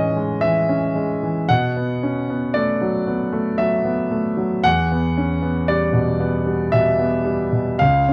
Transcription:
Already playing: A2 E3 G#3 C#4 D#4 C#5 D#5
0.16 G#3
0.41 E3 E5
0.69 C#4
0.95 G#3
1.23 E3
1.49 B2 F#5
1.76 B3
2.03 C#4
2.30 B3
2.54 A3 D5
2.81 F#3
3.07 B3
3.32 A3
3.58 F#3 E5
3.84 B3
4.11 A3
4.37 F#3
4.64 E2 F#5
4.92 B3
5.17 C#4
5.42 B3
5.68 G3 D5
5.93 B2
6.20 B3
6.46 G3
6.72 B2 E5
6.99 B3
7.25 G3
7.52 B2
7.79 C#2 F5
8.09 C#4

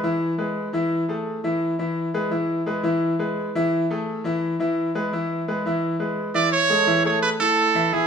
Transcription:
0.03 E3 E4 E5
0.38 G#3 G#4 B4
0.73 E3 E4 E5
1.08 A3 G#4 A4
1.44 E3 E4 E5
1.79 E3 E4 E5
2.14 G#3 G#4 B4
2.31 E3 E4 E5
2.66 G#3 G#4 B4
2.83 E3 E4 E5
3.19 G#3 G#4 B4
3.55 E3 E4 E5
3.91 A3 G#4 A4
4.24 E3 E4 E5
4.60 E3 E4 E5
4.95 G#3 G#4 B4
5.13 E3 E4 E5
5.48 G#3 G#4 B4
5.66 E3 E4 E5
5.99 G#3 G#4 B4
6.34 E3 E4 D5 E5
6.52 C#5
6.70 G#3 G#4 A4
6.87 E3 E4 E5
7.05 A3 G#4 A4 C#5
7.22 B4
7.40 A3 E4 A4
7.75 E3 E4 E5
7.93 E3 E4 G#4 E5

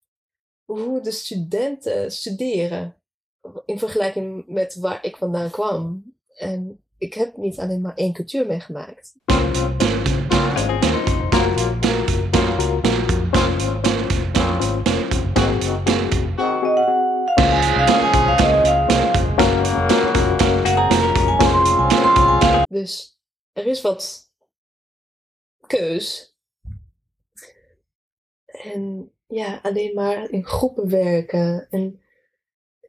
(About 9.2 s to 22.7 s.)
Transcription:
9.28 C#2 C#3 C4 C#4 F4 C5, kick, snare, closed hi-hat
9.54 C2 C#3 C4 F4, closed hi-hat
9.80 G#1 C#4 F4 C5, snare, closed hi-hat
10.06 C#3, kick, snare, closed hi-hat
10.31 C#3 C4 C#4 F4 C5, kick, snare, closed hi-hat
10.56 G#1 G#3 C#4 F4 C5, closed hi-hat
10.69 C4 G#4
10.82 D#2 C#4 F4 C5, snare, closed hi-hat
10.94 D#4 C5
11.07 F#1, kick, closed hi-hat
11.19 F1
11.32 F#1 C#3 A#3 F4 F#4 A#4, kick, snare, closed hi-hat
11.56 A#1 C#3 A#3 F4, closed hi-hat
11.83 F4 F#4 A4, snare, closed hi-hat
11.89 A#4
12.08 F#1, kick, closed hi-hat
12.33 F#2 C#3 A#3 F4 F#4 A#4, kick, snare, closed hi-hat
12.58 C#2 F4 F#4 A#4, closed hi-hat
12.83 A#1 F4 F#4 A#4, snare, closed hi-hat
13.09 F2, kick, closed hi-hat
13.33 F1 C#3 C4 C#4 E4 F4 C5, kick, snare, closed hi-hat
13.40 F4
13.59 G#1 C#3 C4 F4, closed hi-hat
13.83 C#4 F4 C5, snare, closed hi-hat
14.10 F1, kick, snare, closed hi-hat
14.34 F2 C#3 C4 C#4 F4 C5, kick, snare, closed hi-hat
14.60 G#1 C#4 F4 C5, closed hi-hat
14.86 F1 C#4 F4 C5, snare, closed hi-hat
15.11 F1, kick, closed hi-hat
15.24 F#1
15.36 G#1 D#3 C4 F#4 G#4, kick, snare, closed hi-hat
15.61 F#1 D#3 C4 F#4, closed hi-hat
15.86 C4 F#4 G#4, snare, closed hi-hat
16.11 F1, kick, closed hi-hat
16.38 D#3 C4 F#4 G#4
16.62 C4 F#4 G#4 D#5
16.77 F#5
16.87 C4 F#4 G#4
17.28 F5
17.37 C#2 C#3 F3 G#3 C#4 E4 G#4 C5, kick, snare, crash
17.44 F4
17.52 G#5
17.62 closed hi-hat
17.76 C2 F5
17.87 C#4 F4 G#4 C5, snare, closed hi-hat
18.01 G#5, muted fingered electric bass stroke
18.13 C2 C#4 F4 G#4 C5, kick, closed hi-hat
18.28 F5
18.38 C#2 C#4 E4 G#4 C5 D#5, kick, snare, closed hi-hat
18.45 F4
18.64 C#2 F5, closed hi-hat
18.88 C2 C#4 F4 G#4 C5, snare, closed hi-hat
19.15 F#1, kick, closed hi-hat
19.27 F1
19.37 F#1 C#3 F#3 A#3 C#4 F#4 A#4 F5, kick, snare, closed hi-hat
19.65 closed hi-hat
19.77 F1
19.89 C#4 F4 F#4 A#4, snare, closed hi-hat
20.03 muted fingered electric bass stroke
20.14 F1 C#4 F4 F#4 A#4, kick, snare, closed hi-hat
20.39 F#1 C#4 F#4 A#4 F5, kick, snare, closed hi-hat
20.65 F#1 A#3 F#4 F#5, closed hi-hat
20.77 C4 G#4 A#5
20.90 F1 C#4 F4 F#4 A#4, snare, closed hi-hat
21.03 C#4 A#4
21.16 F1, kick, closed hi-hat
21.28 G#5
21.39 F1 C#3 C4 C#4 F4 G#4 A#4 C5, kick, snare, closed hi-hat
21.46 C5
21.54 C6
21.65 closed hi-hat
21.79 C2 G#5
21.90 C#4 F4 G#4 C5, snare, closed hi-hat
22.04 C6, muted fingered electric bass stroke
22.16 C2 C#4 F4 G#4 C5, kick, closed hi-hat
22.28 G#5
22.41 C#2 C#4 F4 G#4 C5 F5, kick, snare, closed hi-hat
22.54 C4 G#4

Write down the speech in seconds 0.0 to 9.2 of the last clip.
hoe de studenten studeren. In vergelijking met waar ik vandaan kwam. En ik heb niet alleen maar één cultuur meegemaakt.